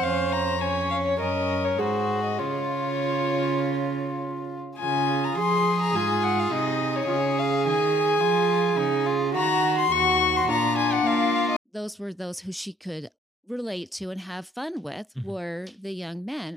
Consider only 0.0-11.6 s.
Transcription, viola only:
X:1
M:4/4
L:1/8
Q:1/4=105
K:Db
V:1 name="Viola"
c2 d2 B2 A2 | F6- F z | F2 A2 F2 E2 | F A6- A |
G2 G2 =D4 |]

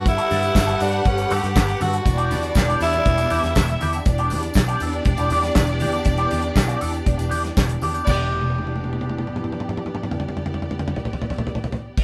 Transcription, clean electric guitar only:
X:1
M:4/4
L:1/16
Q:1/4=120
K:Em
V:1 name="Clean electric guitar"
z [B,FA] [B,FA] z2 [B,FA] [B,FB] z3 [B,FA] z3 [B,FA] [B,FA] | z [B,DG] [B,DG] z2 [B,DG] [B,DA] z3 [B,DG] z3 [B,DG] [B,DG] | z [B,DG] [B,DG] z2 [B,DG] [B,DA] z2 [B,DG] [B,DG] z3 [B,DG] [B,DG] | z [B,DG] [B,DG] z2 [B,DG] [B,DA] z3 [B,DG] z3 [B,DG] [B,DG] |
[B,DG]16- | [B,DG]16 |]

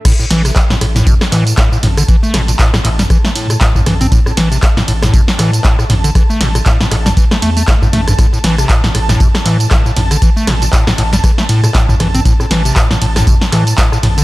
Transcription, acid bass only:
X:1
M:4/4
L:1/16
Q:"Swing 16ths" 1/4=118
K:Am
V:1 name="Acid bass" clef=bass
A,, A,, E, C, z A,, A,, A,, C, z E, z A,, A,, A,, D, | E, A, A,, _B,, A,, A,, A,, G, E, A, A,, B,, A,, A,, E, C | A,, A,, E, C, z A,, A,, A,, C, z E, z A,, A,, A,, D, | E, A, A,, _B,, A,, A,, A,, G, E, A, A, A, A,, A,, A, G,, |
A,, A,, E, C, A,, A,, A,, A,, C, z E, z A,, A,, A,, D, | E, A, A,, _B,, A,, A,, A,, G, E, A, A,, B,, A,, A,, E, C | A,, A,, E, C, A,, A,, A,, A,, C, z E, z A,, A,, A,, D, |]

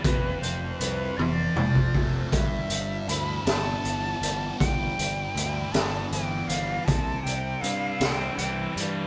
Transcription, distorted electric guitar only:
X:1
M:6/8
L:1/8
Q:3/8=53
K:Gmix
V:1 name="Distorted electric guitar" clef=bass
F,,2 F C F, A, | G,,2 E B, E, G, | G,,2 E B, E, G, | C,2 E C E, G, |]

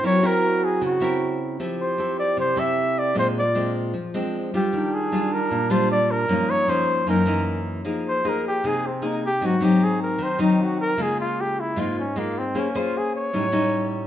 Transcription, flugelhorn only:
X:1
M:4/4
L:1/8
Q:1/4=153
K:Fm
V:1 name="Flugelhorn"
d B2 A _G3 z | z c2 =d c =e2 d | c =d2 z4 G- | G A2 B2 c =d B- |
B d c2 B3 z | z c B G A C E G | _G =G A B c E _G B | A F G =E F D B, C |
D F A d4- d |]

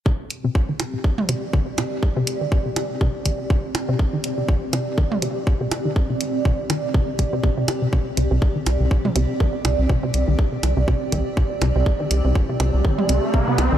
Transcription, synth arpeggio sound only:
X:1
M:4/4
L:1/16
Q:"Swing 16ths" 1/4=122
K:Cm
V:1 name="Synth arpeggio sound" clef=bass
C, z2 C, z E, z C, z2 C, z E, z C, z | z C, z E, z C, z2 C, z E, z C, z2 C, | z E, z C, z2 C, z E, z C, z2 C, z E, | z C, z2 C, z E, z C, z C, C, C, C, z C, |
C, z C, C, z E, z C, z C, C, z E, z C, z | C, C, z E, z C, z C, C, z E, z C, z C, C, | z E, z C, z C, C, z E, z C, z C, C, z E, |]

